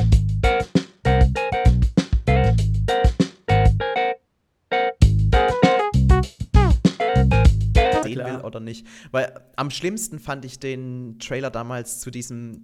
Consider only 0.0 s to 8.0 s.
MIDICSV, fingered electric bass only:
0, 0, Header, 1, 3, 480
1, 0, Start_track
1, 0, Tempo, 610998
1, 101, Time_signature, 4, 2, 24, 8
1, 6306, End_track
2, 0, Start_track
2, 0, Title_t, "Fingered electric bass"
2, 0, Program_c, 0, 33
2, 0, Note_on_c, 0, 33, 70
2, 102, Note_off_c, 0, 33, 0
2, 102, Note_on_c, 0, 32, 86
2, 303, Note_off_c, 0, 32, 0
2, 831, Note_on_c, 0, 36, 72
2, 1029, Note_off_c, 0, 36, 0
2, 1304, Note_on_c, 0, 35, 95
2, 1411, Note_off_c, 0, 35, 0
2, 1788, Note_on_c, 0, 36, 92
2, 1894, Note_off_c, 0, 36, 0
2, 1915, Note_on_c, 0, 33, 80
2, 2029, Note_off_c, 0, 33, 0
2, 2029, Note_on_c, 0, 32, 87
2, 2229, Note_off_c, 0, 32, 0
2, 2750, Note_on_c, 0, 32, 73
2, 2951, Note_off_c, 0, 32, 0
2, 3945, Note_on_c, 0, 32, 101
2, 4147, Note_off_c, 0, 32, 0
2, 4668, Note_on_c, 0, 36, 85
2, 4867, Note_off_c, 0, 36, 0
2, 5145, Note_on_c, 0, 35, 90
2, 5250, Note_off_c, 0, 35, 0
2, 5622, Note_on_c, 0, 36, 99
2, 5728, Note_off_c, 0, 36, 0
2, 5751, Note_on_c, 0, 33, 86
2, 5858, Note_off_c, 0, 33, 0
2, 5858, Note_on_c, 0, 32, 109
2, 6058, Note_off_c, 0, 32, 0
2, 6306, End_track
3, 0, Start_track
3, 0, Title_t, "Muted fingered electric bass strokes"
3, 475, Note_on_c, 9, 29, 43
3, 553, Note_off_c, 9, 29, 0
3, 1193, Note_on_c, 9, 29, 43
3, 1271, Note_off_c, 9, 29, 0
3, 2392, Note_on_c, 9, 29, 41
3, 2470, Note_off_c, 9, 29, 0
3, 4317, Note_on_c, 9, 29, 49
3, 4395, Note_off_c, 9, 29, 0
3, 5034, Note_on_c, 9, 29, 57
3, 5113, Note_off_c, 9, 29, 0
3, 6230, Note_on_c, 9, 29, 50
3, 6306, Note_off_c, 9, 29, 0
3, 6306, End_track
0, 0, End_of_file